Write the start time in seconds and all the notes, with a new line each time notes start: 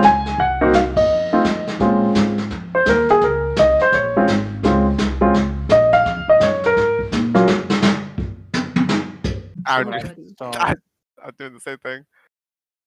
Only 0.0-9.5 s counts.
0.02 C#2 G#5, snare, hi-hat pedal
0.26 snare
0.38 C2 F#5, brush sweep, kick
0.61 A#3 C4 D#4 F#4
0.73 F5, snare, hi-hat pedal
0.96 D#2 D#5, kick, ride
1.09 F2, brush sweep
1.33 A3 C4 D#4 F4
1.44 F2, snare, hi-hat pedal
1.67 snare
1.80 A#2 G#3 C4 C#4 F4, brush sweep, kick, snare
2.15 G#2, kick, snare, hi-hat pedal
2.38 snare
2.50 F2, brush sweep, kick, snare
2.75 C5
2.86 D#2 A#4, kick, snare, hi-hat pedal
3.09 G#4, snare
3.21 C#2 A#4, brush sweep, kick, snare
3.56 C2 D#5, kick, snare, hi-hat pedal
3.79 C5, muted upright bass stroke, snare
3.92 A#1 C#5, brush sweep, kick, snare
4.16 G#3 C4 C#4 F4
4.27 G#1, kick, snare, hi-hat pedal
4.63 C#2 G#3 C4 C#4 F4, brush sweep, kick, snare
4.98 C2, kick, snare, hi-hat pedal
5.21 G#3 C4 C#4 F4
5.34 C#2, brush sweep, kick, snare
5.69 A#1 D#5, kick, snare, hi-hat pedal
5.92 F5, snare
6.05 F2, brush sweep, kick, snare
6.17 C#2
6.28 A#1 D#5
6.40 F#2 C#5, kick, snare, hi-hat pedal
6.64 A#4, snare
6.76 G#2, brush sweep, kick, snare
6.99 kick
7.12 A#2, kick, snare, hi-hat pedal
7.35 F#3 A#3 C#4 F4, snare
7.47 F#2, snare
7.70 snare
7.82 snare, hi-hat pedal
8.18 kick
8.53 hi-hat pedal, high tom
8.76 high tom
8.89 snare
9.24 kick, hi-hat pedal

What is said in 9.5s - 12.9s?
I'm, I Everybody. installed. I- I'm doing the same thing.